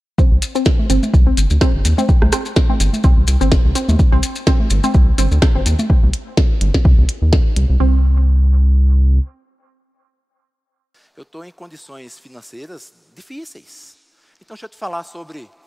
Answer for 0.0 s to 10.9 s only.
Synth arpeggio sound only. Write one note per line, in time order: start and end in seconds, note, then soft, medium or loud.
0.18 0.21 C4 medium
0.55 0.59 C4 medium
0.90 0.93 C4 medium
1.27 1.31 C4 medium
1.61 1.64 C4 medium
1.98 2.02 C4 medium
2.33 2.36 C4 medium
2.70 2.74 C4 medium
3.04 3.07 C4 medium
3.41 3.45 C4 medium
3.75 3.78 C4 medium
4.12 4.16 C4 medium
4.47 4.50 C4 medium
4.84 4.88 C4 medium
5.18 5.21 C4 medium
5.55 5.59 C4 medium
7.80 8.02 C4 medium